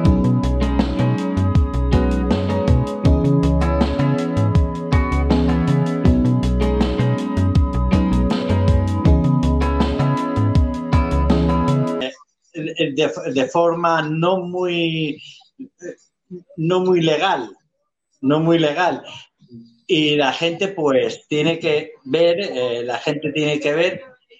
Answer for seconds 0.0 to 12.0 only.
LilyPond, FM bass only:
\new Staff \with { instrumentName = "FM bass" } { \clef bass \time 4/4 \key cis \minor \tempo 4 = 80 b,,16 b,16 b,,8. b,16 r16 fis,16 r16 b,,8. fis,8 b,16 r16 | cis,16 cis16 cis,8. cis16 r16 gis,16 r8. cis,8. cis16 r16 | b,,16 b,16 b,,8. b,16 r16 fis,16 r16 b,,16 r16 b,,16 r16 fis,8. | cis,16 cis16 cis,8. cis16 r16 gis,16 r8. cis,8. cis16 r16 | }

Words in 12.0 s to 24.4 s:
de, forma no muy no muy legal, no muy legal. Y la gente, pues, tiene que ver, la gente tiene que ver